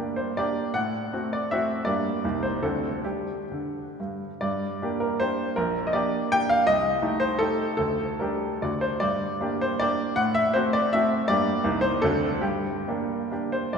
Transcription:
Already playing: G2 A#3 D4 D5
0.00 G4
0.16 C5
0.37 A#3 D4 G4 D5
0.74 A2 F#5
1.13 A3 C4 F#4
1.33 D5
1.51 A3 C4 F#4 E5
1.85 G2 A#3 D4 G4 D5
2.24 C2 A#3 D#4 G4
2.43 C5
2.63 D2 C4 D4 F#4 A4
3.04 G3 D4 G4
3.52 D3
4.00 G2
4.41 G2 D5
4.82 A#3 D4 G4
5.00 A#4
5.20 A#3 D4 G4 C5
5.56 A#1 A#4
5.87 D#5
5.93 A#3 D4 G4 D5
6.32 A#3 D4 G4 G5
6.49 F5
6.67 C2 D#5
7.02 A3 D#4 G4
7.20 C5
7.39 A3 D#4 G4 A4
7.77 D2 A4
8.19 G3 D4 G4 A#4
8.62 D2 A3 D4 F#4 D5
8.81 C5
9.00 G2 D5
9.40 A#3 D4 G4
9.61 C5
9.79 A#3 D4 G4 D5
10.16 A2 F#5
10.35 E5
10.54 A3 C4 F#4 C5
10.73 D5
10.93 A3 C4 F#4 E5
11.28 G2 A#3 D4 G4 D5
11.64 C2 A#3 D#4 G4
11.81 C5
12.02 D2 C4 D4 F#4 A4
12.41 G2 G4
12.88 A#3 D4 G4
13.31 A#3 D4 G4
13.52 C5
13.73 A#1 D5

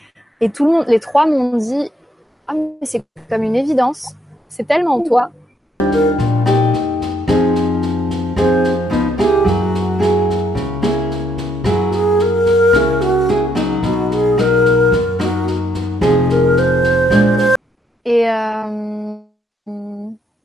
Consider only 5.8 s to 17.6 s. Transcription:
Already playing: D#2 D#3 G3 D4 F4 G4
5.91 A#4, kick, snare
6.18 A#1 A#2, kick, snare
6.46 A3 D#4 G4, cross-stick, snare
6.73 F2, snare
7.00 kick, snare
7.28 F2 F3 C4 D#4 G#4, kick, cross-stick, snare
7.55 snare
7.82 snare
8.09 kick, snare
8.36 F2 F3 C4 D#4 G#4 C5, kick, cross-stick, snare
8.64 snare
8.90 C#2 F3 B3 D#4, snare
9.18 A#3 E4 G4 G#4, kick, cross-stick, snare
9.45 F#2 F#3 F#4, kick, snare
9.74 snare
9.99 A#3 E4 G#4, cross-stick, snare
10.28 kick, snare
10.55 C#2 C#3, kick, snare
10.82 A#3 E4 G#4, cross-stick, snare
11.11 snare
11.37 kick, snare
11.64 F#2 F#3 A#3 E4 F#4 G#4, kick, cross-stick, snare
11.91 G#4, snare
12.19 A#4, snare
12.46 kick, snare
12.73 C#2 C#3 A#3 E4 G#4, kick, cross-stick, snare
13.01 F#4, snare
13.28 A#3 E4 G#4, snare
13.55 F#3 A#3 D#4, kick, cross-stick, snare
13.83 B1 B2 F#4, kick, snare
14.11 G#4, snare
14.38 F#3 A#3 D#4 A#4, cross-stick, snare
14.65 kick, snare
14.92 F#2, kick, snare
15.19 F#3 A#3 D#4 F#4, cross-stick, snare
15.47 snare
15.74 kick, snare
16.01 F1 F3 C4 D#4 G#4, kick, cross-stick, snare
16.29 A#4, snare
16.56 C5, snare
16.83 kick, snare
17.10 A#1 A#2 G#3 D4 F4, kick, cross-stick, snare
17.38 C5, snare

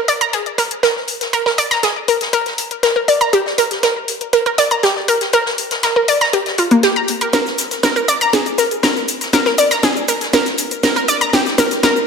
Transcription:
0.08 D5, closed hi-hat, open hi-hat
0.21 A#5, closed hi-hat
0.33 G#4, closed hi-hat
0.46 closed hi-hat
0.58 A#4, snare, closed hi-hat, open hi-hat
0.71 closed hi-hat
0.83 A#4, snare, closed hi-hat, open hi-hat
0.96 snare
1.07 closed hi-hat, open hi-hat
1.21 snare, closed hi-hat
1.33 A#4, closed hi-hat
1.46 A#4, snare
1.58 D5, closed hi-hat, open hi-hat
1.71 A#5, snare, closed hi-hat
1.83 G#4, snare, closed hi-hat
2.08 A#4, closed hi-hat, open hi-hat
2.21 snare, closed hi-hat
2.33 A#4, closed hi-hat
2.46 snare, closed hi-hat
2.58 closed hi-hat, open hi-hat
2.71 closed hi-hat
2.83 A#4, snare, closed hi-hat
2.96 A#4
3.08 D5, closed hi-hat, open hi-hat
3.21 A#5, closed hi-hat
3.33 G4, closed hi-hat
3.46 snare
3.58 A#4, snare, closed hi-hat, open hi-hat
3.71 snare, closed hi-hat
3.83 A#4, snare, closed hi-hat
4.08 closed hi-hat, open hi-hat
4.21 closed hi-hat
4.33 A#4, closed hi-hat
4.46 A#4, closed hi-hat
4.58 D5, snare, closed hi-hat, open hi-hat
4.71 A#5, closed hi-hat
4.83 G4, snare, closed hi-hat, open hi-hat
4.96 snare
5.08 A#4, closed hi-hat, open hi-hat
5.21 snare, closed hi-hat
5.33 A#4, closed hi-hat
5.45 snare
5.58 closed hi-hat, open hi-hat
5.70 snare, closed hi-hat
5.83 A#4, snare, closed hi-hat
5.96 A#4
6.08 D5, closed hi-hat, open hi-hat
6.21 A#5, snare, closed hi-hat
6.33 G4, closed hi-hat
6.46 snare, closed hi-hat
6.58 F4, closed hi-hat, open hi-hat
6.71 A#3, closed hi-hat
6.83 G4, snare, closed hi-hat
6.96 A#5
7.08 closed hi-hat, open hi-hat
7.21 A#4, closed hi-hat
7.33 A#4, snare, closed hi-hat, shaker
7.46 snare, shaker
7.58 snare, closed hi-hat, open hi-hat, shaker
7.71 snare, closed hi-hat, shaker
7.83 A#4, snare, closed hi-hat, shaker
7.96 A#4, shaker
8.08 D5, closed hi-hat, open hi-hat, shaker
8.21 A#5, closed hi-hat, shaker
8.33 G#4, snare, closed hi-hat, shaker
8.46 closed hi-hat, shaker
8.58 A#4, snare, closed hi-hat, open hi-hat, shaker
8.71 closed hi-hat, shaker
8.83 A#4, snare, closed hi-hat, open hi-hat, shaker
8.96 snare, shaker
9.08 closed hi-hat, open hi-hat, shaker
9.21 snare, closed hi-hat, shaker
9.33 A#4, snare, closed hi-hat, shaker
9.45 A#4, snare, shaker
9.58 D5, closed hi-hat, open hi-hat, shaker
9.70 A#5, snare, closed hi-hat, shaker
9.83 G#4, snare, closed hi-hat, shaker
9.96 shaker
10.08 A#4, closed hi-hat, open hi-hat, shaker
10.21 snare, closed hi-hat, shaker
10.33 A#4, snare, closed hi-hat, shaker
10.46 snare, closed hi-hat, shaker
10.57 closed hi-hat, open hi-hat, shaker
10.71 closed hi-hat, shaker
10.83 A#4, snare, closed hi-hat, shaker
10.96 A#4, shaker
11.08 D5, closed hi-hat, open hi-hat, shaker
11.21 A#5, closed hi-hat, shaker
11.33 G4, snare, closed hi-hat, shaker
11.46 snare, shaker
11.58 A#4, snare, closed hi-hat, open hi-hat, shaker
11.71 snare, closed hi-hat, shaker
11.83 A#4, snare, closed hi-hat, shaker
11.96 shaker

